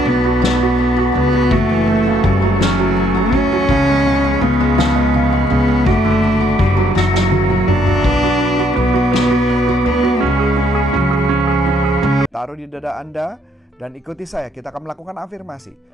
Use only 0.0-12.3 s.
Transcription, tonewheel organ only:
0, 0, Header, 1, 2, 480
1, 0, Start_track
1, 0, Key_signature, 2, "minor"
1, 0, Tempo, 725251
1, 999, Time_signature, 6, 3, 24, 8
1, 8112, End_track
2, 0, Start_track
2, 0, Title_t, "Tonewheel organ"
2, 0, Program_c, 0, 16
2, 0, Note_on_c, 0, 66, 53
2, 0, Note_on_c, 0, 74, 48
2, 0, Note_on_c, 0, 81, 52
2, 0, Note_on_c, 0, 83, 65
2, 984, Note_off_c, 0, 83, 0
2, 986, Note_off_c, 0, 74, 0
2, 992, Note_on_c, 0, 76, 57
2, 997, Note_on_c, 0, 85, 62
2, 2413, Note_off_c, 0, 81, 0
2, 2416, Note_off_c, 0, 66, 0
2, 2421, Note_off_c, 0, 76, 0
2, 2447, Note_on_c, 0, 77, 56
2, 2448, Note_on_c, 0, 83, 58
2, 2449, Note_on_c, 0, 68, 63
2, 3852, Note_off_c, 0, 85, 0
2, 3868, Note_off_c, 0, 77, 0
2, 3870, Note_off_c, 0, 68, 0
2, 3883, Note_on_c, 0, 74, 60
2, 3884, Note_on_c, 0, 86, 72
2, 3888, Note_on_c, 0, 66, 57
2, 4582, Note_off_c, 0, 83, 0
2, 4594, Note_off_c, 0, 74, 0
2, 4594, Note_off_c, 0, 86, 0
2, 4596, Note_off_c, 0, 66, 0
2, 4613, Note_on_c, 0, 66, 59
2, 4615, Note_on_c, 0, 82, 50
2, 4617, Note_on_c, 0, 76, 55
2, 4620, Note_on_c, 0, 85, 58
2, 5320, Note_off_c, 0, 82, 0
2, 5321, Note_off_c, 0, 76, 0
2, 5323, Note_off_c, 0, 85, 0
2, 5333, Note_on_c, 0, 83, 54
2, 5336, Note_on_c, 0, 86, 64
2, 5341, Note_on_c, 0, 74, 57
2, 6746, Note_off_c, 0, 66, 0
2, 6754, Note_off_c, 0, 86, 0
2, 6757, Note_off_c, 0, 74, 0
2, 6769, Note_on_c, 0, 85, 66
2, 6770, Note_on_c, 0, 68, 61
2, 6772, Note_on_c, 0, 77, 57
2, 8112, Note_off_c, 0, 68, 0
2, 8112, Note_off_c, 0, 77, 0
2, 8112, Note_off_c, 0, 83, 0
2, 8112, Note_off_c, 0, 85, 0
2, 8112, End_track
0, 0, End_of_file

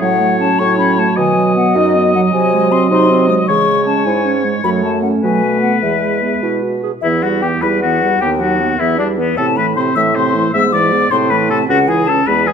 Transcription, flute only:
0, 0, Header, 1, 2, 480
1, 0, Start_track
1, 0, Key_signature, 4, "major"
1, 0, Tempo, 385852
1, 12, Time_signature, 6, 3, 24, 8
1, 5772, Tempo, 395778
1, 8665, Key_signature, 1, "minor"
1, 10572, Tempo, 386598
1, 15458, End_track
2, 0, Start_track
2, 0, Title_t, "Flute"
2, 0, Program_c, 0, 73
2, 19, Note_on_c, 0, 78, 70
2, 488, Note_off_c, 0, 78, 0
2, 494, Note_on_c, 0, 81, 68
2, 737, Note_on_c, 0, 85, 78
2, 756, Note_off_c, 0, 81, 0
2, 971, Note_off_c, 0, 85, 0
2, 979, Note_on_c, 0, 83, 69
2, 1230, Note_on_c, 0, 81, 64
2, 1248, Note_off_c, 0, 83, 0
2, 1462, Note_off_c, 0, 81, 0
2, 1467, Note_on_c, 0, 80, 74
2, 1934, Note_off_c, 0, 80, 0
2, 1946, Note_on_c, 0, 78, 67
2, 2188, Note_on_c, 0, 75, 73
2, 2206, Note_off_c, 0, 78, 0
2, 2662, Note_off_c, 0, 75, 0
2, 2674, Note_on_c, 0, 78, 67
2, 2749, Note_off_c, 0, 78, 0
2, 2899, Note_on_c, 0, 80, 77
2, 3381, Note_on_c, 0, 84, 67
2, 3400, Note_off_c, 0, 80, 0
2, 3608, Note_off_c, 0, 84, 0
2, 3616, Note_on_c, 0, 84, 81
2, 4081, Note_off_c, 0, 84, 0
2, 4089, Note_on_c, 0, 87, 62
2, 4164, Note_off_c, 0, 87, 0
2, 4320, Note_on_c, 0, 85, 86
2, 4797, Note_off_c, 0, 85, 0
2, 4805, Note_on_c, 0, 81, 62
2, 5043, Note_on_c, 0, 80, 56
2, 5062, Note_off_c, 0, 81, 0
2, 5444, Note_off_c, 0, 80, 0
2, 5771, Note_on_c, 0, 83, 79
2, 5844, Note_off_c, 0, 83, 0
2, 6002, Note_on_c, 0, 81, 44
2, 6226, Note_off_c, 0, 81, 0
2, 6233, Note_on_c, 0, 78, 51
2, 6306, Note_off_c, 0, 78, 0
2, 6477, Note_on_c, 0, 80, 61
2, 6944, Note_off_c, 0, 80, 0
2, 6952, Note_on_c, 0, 78, 48
2, 7191, Note_off_c, 0, 78, 0
2, 7198, Note_on_c, 0, 76, 54
2, 7916, Note_off_c, 0, 76, 0
2, 8650, Note_on_c, 0, 76, 63
2, 8723, Note_off_c, 0, 76, 0
2, 8903, Note_on_c, 0, 78, 49
2, 8975, Note_off_c, 0, 78, 0
2, 9136, Note_on_c, 0, 79, 58
2, 9209, Note_off_c, 0, 79, 0
2, 9381, Note_on_c, 0, 83, 70
2, 9454, Note_off_c, 0, 83, 0
2, 9617, Note_on_c, 0, 78, 55
2, 10099, Note_on_c, 0, 79, 58
2, 10117, Note_off_c, 0, 78, 0
2, 10337, Note_on_c, 0, 78, 56
2, 10355, Note_off_c, 0, 79, 0
2, 10794, Note_off_c, 0, 78, 0
2, 10801, Note_on_c, 0, 76, 65
2, 11042, Note_off_c, 0, 76, 0
2, 11049, Note_on_c, 0, 74, 52
2, 11123, Note_off_c, 0, 74, 0
2, 11289, Note_on_c, 0, 71, 59
2, 11540, Note_on_c, 0, 81, 79
2, 11559, Note_off_c, 0, 71, 0
2, 11775, Note_on_c, 0, 83, 67
2, 11793, Note_off_c, 0, 81, 0
2, 12008, Note_off_c, 0, 83, 0
2, 12015, Note_on_c, 0, 84, 61
2, 12090, Note_off_c, 0, 84, 0
2, 12255, Note_on_c, 0, 88, 77
2, 12330, Note_off_c, 0, 88, 0
2, 12498, Note_on_c, 0, 84, 62
2, 12960, Note_off_c, 0, 84, 0
2, 12967, Note_on_c, 0, 88, 86
2, 13214, Note_on_c, 0, 86, 75
2, 13232, Note_off_c, 0, 88, 0
2, 13679, Note_off_c, 0, 86, 0
2, 13686, Note_on_c, 0, 84, 81
2, 13760, Note_off_c, 0, 84, 0
2, 13931, Note_on_c, 0, 83, 68
2, 14006, Note_off_c, 0, 83, 0
2, 14167, Note_on_c, 0, 81, 68
2, 14396, Note_off_c, 0, 81, 0
2, 14403, Note_on_c, 0, 78, 84
2, 14649, Note_on_c, 0, 80, 70
2, 14667, Note_off_c, 0, 78, 0
2, 14878, Note_on_c, 0, 81, 73
2, 14897, Note_off_c, 0, 80, 0
2, 15126, Note_on_c, 0, 83, 84
2, 15145, Note_off_c, 0, 81, 0
2, 15359, Note_off_c, 0, 83, 0
2, 15366, Note_on_c, 0, 80, 69
2, 15458, Note_off_c, 0, 80, 0
2, 15458, End_track
0, 0, End_of_file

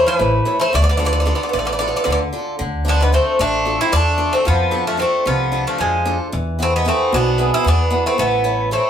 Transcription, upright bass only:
0, 0, Header, 1, 2, 480
1, 0, Start_track
1, 0, Tempo, 531444
1, 667, Time_signature, 7, 3, 24, 8
1, 8035, End_track
2, 0, Start_track
2, 0, Title_t, "Upright bass"
2, 0, Program_c, 0, 32
2, 187, Note_on_c, 0, 33, 90
2, 355, Note_off_c, 0, 33, 0
2, 669, Note_on_c, 0, 38, 99
2, 1173, Note_off_c, 0, 38, 0
2, 1387, Note_on_c, 0, 33, 84
2, 1723, Note_off_c, 0, 33, 0
2, 1869, Note_on_c, 0, 38, 86
2, 2036, Note_off_c, 0, 38, 0
2, 2354, Note_on_c, 0, 38, 94
2, 2856, Note_off_c, 0, 38, 0
2, 3067, Note_on_c, 0, 33, 96
2, 3403, Note_off_c, 0, 33, 0
2, 3547, Note_on_c, 0, 40, 76
2, 3883, Note_off_c, 0, 40, 0
2, 4039, Note_on_c, 0, 41, 95
2, 4539, Note_off_c, 0, 41, 0
2, 4755, Note_on_c, 0, 36, 88
2, 5089, Note_off_c, 0, 36, 0
2, 5243, Note_on_c, 0, 41, 80
2, 5574, Note_off_c, 0, 41, 0
2, 5720, Note_on_c, 0, 40, 108
2, 6220, Note_off_c, 0, 40, 0
2, 6438, Note_on_c, 0, 35, 84
2, 6771, Note_off_c, 0, 35, 0
2, 6915, Note_on_c, 0, 40, 87
2, 7249, Note_off_c, 0, 40, 0
2, 7395, Note_on_c, 0, 33, 102
2, 7897, Note_off_c, 0, 33, 0
2, 8035, End_track
0, 0, End_of_file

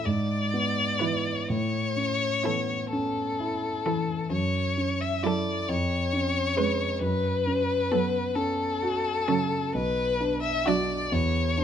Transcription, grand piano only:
0, 0, Header, 1, 2, 480
1, 0, Start_track
1, 0, Key_signature, 3, "major"
1, 0, Tempo, 956938
1, 746, Time_signature, 6, 3, 24, 8
1, 1230, Tempo, 930233
1, 2670, Tempo, 896861
1, 4590, Tempo, 916031
1, 6060, End_track
2, 0, Start_track
2, 0, Title_t, "Grand piano"
2, 0, Program_c, 0, 0
2, 0, Control_c, 0, 64, 127
2, 29, Note_on_c, 0, 44, 39
2, 38, Control_c, 0, 64, 0
2, 109, Control_c, 0, 64, 127
2, 269, Note_on_c, 0, 59, 29
2, 501, Note_on_c, 0, 71, 31
2, 502, Note_on_c, 0, 64, 28
2, 651, Note_off_c, 0, 59, 0
2, 725, Note_off_c, 0, 64, 0
2, 725, Note_off_c, 0, 71, 0
2, 726, Note_off_c, 0, 44, 0
2, 751, Note_on_c, 0, 45, 38
2, 755, Control_c, 0, 64, 0
2, 825, Control_c, 0, 64, 127
2, 985, Note_on_c, 0, 61, 30
2, 1228, Note_on_c, 0, 59, 26
2, 1375, Note_off_c, 0, 61, 0
2, 1473, Note_off_c, 0, 59, 0
2, 1475, Note_on_c, 0, 61, 36
2, 1719, Note_on_c, 0, 64, 33
2, 1857, Note_off_c, 0, 61, 0
2, 1955, Note_on_c, 0, 52, 33
2, 2099, Note_off_c, 0, 64, 0
2, 2175, Note_off_c, 0, 45, 0
2, 2183, Note_on_c, 0, 42, 39
2, 2194, Note_off_c, 0, 52, 0
2, 2202, Control_c, 0, 64, 0
2, 2287, Control_c, 0, 64, 127
2, 2427, Note_on_c, 0, 61, 32
2, 2676, Note_on_c, 0, 69, 37
2, 2677, Note_on_c, 0, 64, 33
2, 2812, Note_off_c, 0, 61, 0
2, 2885, Note_off_c, 0, 42, 0
2, 2892, Note_off_c, 0, 69, 0
2, 2893, Note_off_c, 0, 64, 0
2, 2908, Note_on_c, 0, 41, 47
2, 2919, Control_c, 0, 64, 0
2, 3011, Control_c, 0, 64, 127
2, 3145, Note_on_c, 0, 61, 36
2, 3374, Note_on_c, 0, 68, 35
2, 3380, Note_on_c, 0, 71, 34
2, 3529, Note_off_c, 0, 61, 0
2, 3600, Note_off_c, 0, 68, 0
2, 3602, Note_off_c, 0, 71, 0
2, 3604, Note_off_c, 0, 41, 0
2, 3615, Note_on_c, 0, 42, 37
2, 3636, Control_c, 0, 64, 0
2, 3714, Control_c, 0, 64, 127
2, 3860, Note_on_c, 0, 61, 38
2, 4099, Note_on_c, 0, 59, 33
2, 4249, Note_off_c, 0, 61, 0
2, 4336, Note_on_c, 0, 61, 43
2, 4344, Note_off_c, 0, 59, 0
2, 4589, Note_on_c, 0, 66, 39
2, 4727, Note_off_c, 0, 61, 0
2, 4827, Note_on_c, 0, 49, 38
2, 4974, Note_off_c, 0, 66, 0
2, 5044, Note_off_c, 0, 42, 0
2, 5069, Note_on_c, 0, 35, 42
2, 5070, Note_off_c, 0, 49, 0
2, 5080, Control_c, 0, 64, 0
2, 5170, Control_c, 0, 64, 127
2, 5309, Note_on_c, 0, 62, 39
2, 5551, Note_on_c, 0, 66, 39
2, 5691, Note_off_c, 0, 62, 0
2, 5766, Note_off_c, 0, 35, 0
2, 5769, Note_off_c, 0, 66, 0
2, 5790, Note_on_c, 0, 40, 47
2, 5796, Control_c, 0, 64, 0
2, 5875, Control_c, 0, 64, 127
2, 6028, Note_on_c, 0, 62, 41
2, 6060, Note_off_c, 0, 40, 0
2, 6060, Note_off_c, 0, 62, 0
2, 6060, End_track
0, 0, End_of_file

